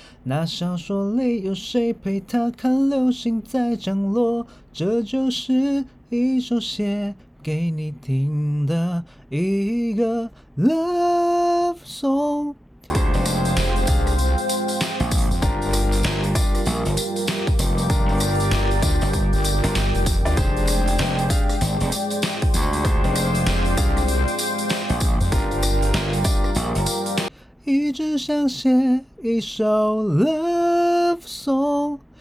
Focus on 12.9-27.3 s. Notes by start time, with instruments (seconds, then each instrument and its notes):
Already playing: slap bass D2, analog synth pad G#3 G5, ambient pad F4 C5 G5
12.95 grand piano D4 G4 G#4 C5, analog synth pad C5, kick, open hi-hat, tambourine
13.14 slap bass F1, open hi-hat, tambourine
13.26 cross-stick, open hi-hat, tambourine
13.45 open hi-hat, tambourine
13.57 wobble bass F1, snare, open hi-hat, tambourine
13.76 open hi-hat, tambourine
13.87 wobble bass C2, grand piano D4 G4 G#4 F5, kick, open hi-hat, tambourine
14.07 cross-stick, open hi-hat, tambourine
14.19 open hi-hat, tambourine
14.38 open hi-hat, tambourine
14.49 open hi-hat, tambourine
14.68 open hi-hat, tambourine
14.81 snare, open hi-hat, tambourine
15.00 slap bass A#1, open hi-hat, tambourine
15.11 kick, open hi-hat, tambourine
15.18 open hi-hat
15.22 open hi-hat
15.31 wobble bass F2, open hi-hat, tambourine
15.42 wobble bass G1, analog synth pad G3 F4 A#4, grand piano D4 F4 G4 A#4, ambient pad G4, kick, open hi-hat, tambourine
15.62 open hi-hat, tambourine
15.73 cross-stick, open hi-hat, tambourine
15.92 open hi-hat, tambourine
16.03 slap bass G1, ambient pad D5, snare, open hi-hat, tambourine
16.23 open hi-hat, tambourine
16.35 grand piano D4 F4 G4 D5, kick, open hi-hat, tambourine
16.55 cross-stick, open hi-hat, tambourine
16.66 slap bass A#1, open hi-hat, tambourine
16.85 slap bass G1, open hi-hat, tambourine
16.97 open hi-hat, tambourine
17.16 open hi-hat, tambourine
17.27 snare, open hi-hat, tambourine
17.47 kick, open hi-hat, tambourine
17.59 slap bass F1, open hi-hat, tambourine
17.78 open hi-hat, tambourine
17.90 grand piano D4 F4 G4 A#4, kick, open hi-hat, tambourine
18.09 slap bass G1, open hi-hat, tambourine
18.12 open hi-hat
18.15 open hi-hat
18.18 cross-stick, open hi-hat, tambourine
18.21 open hi-hat
18.30 open hi-hat
18.35 open hi-hat
18.40 open hi-hat, tambourine
18.51 wobble bass G1, snare, open hi-hat, tambourine
18.71 open hi-hat, tambourine
18.82 wobble bass D2, grand piano D4 F4 G4 D5, kick, open hi-hat, tambourine
19.01 slap bass G1, cross-stick, open hi-hat, tambourine
19.13 kick, open hi-hat, tambourine
19.33 wobble bass G1, open hi-hat, tambourine
19.45 open hi-hat, tambourine
19.64 slap bass G1, grand piano D4 F4 G4 A#4, open hi-hat, tambourine
19.75 wobble bass G1, snare, open hi-hat, tambourine
19.95 wobble bass F1, open hi-hat, tambourine
20.06 kick, open hi-hat, tambourine
20.25 wobble bass D2, grand piano D4 F4 G4 D5, open hi-hat, tambourine
20.37 wobble bass F1, analog synth pad G#3 D5 G5, grand piano D4 G4 G#4 C5, ambient pad F4, kick, open hi-hat, tambourine
20.57 open hi-hat, tambourine
20.67 cross-stick, open hi-hat, tambourine
20.84 ambient pad C5, open hi-hat, tambourine
20.98 slap bass F1, snare, open hi-hat, tambourine
21.19 open hi-hat, tambourine
21.30 grand piano D4 G4 G#4 F5, kick, open hi-hat, tambourine
21.49 cross-stick, open hi-hat, tambourine
21.61 slap bass G#1, open hi-hat, tambourine
21.80 slap bass F1, open hi-hat, tambourine
21.92 open hi-hat, tambourine
22.10 open hi-hat, tambourine
22.22 snare, open hi-hat, tambourine
22.42 kick, open hi-hat, tambourine
22.54 slap bass D2, open hi-hat, tambourine
22.73 open hi-hat, tambourine
22.85 grand piano D4 G4 G#4 C5, kick, open hi-hat, tambourine
23.04 slap bass F1, open hi-hat, tambourine
23.15 cross-stick, open hi-hat, tambourine
23.35 open hi-hat, tambourine
23.47 wobble bass F1, snare, open hi-hat, tambourine
23.65 open hi-hat, tambourine
23.77 wobble bass C2, grand piano D4 G4 G#4 F5, kick, open hi-hat, tambourine
23.97 cross-stick, open hi-hat, tambourine
24.08 open hi-hat, tambourine
24.28 open hi-hat, tambourine
24.38 open hi-hat, tambourine
24.58 open hi-hat, tambourine
24.69 snare, open hi-hat, tambourine
24.89 slap bass A#1, open hi-hat, tambourine
25.00 kick, open hi-hat, tambourine
25.20 wobble bass F2, open hi-hat, tambourine
25.32 wobble bass G1, analog synth pad G3 F4 A#4, grand piano D4 F4 G4 A#4, ambient pad G4, kick, open hi-hat, tambourine
25.51 open hi-hat, tambourine
25.63 ambient pad D5, cross-stick, open hi-hat, tambourine
25.82 open hi-hat, tambourine
25.94 slap bass G1, snare, open hi-hat, tambourine
26.13 open hi-hat, tambourine
26.24 grand piano D4 F4 G4 D5, kick, open hi-hat, tambourine
26.44 cross-stick, tambourine
26.55 slap bass A#1, open hi-hat, tambourine
26.75 slap bass G1, open hi-hat, tambourine
26.86 open hi-hat, tambourine
27.06 open hi-hat, tambourine
27.18 snare, open hi-hat, tambourine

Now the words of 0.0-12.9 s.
那小说里有谁陪他看流星在降落？这就是。一首写给你听的一个 love song，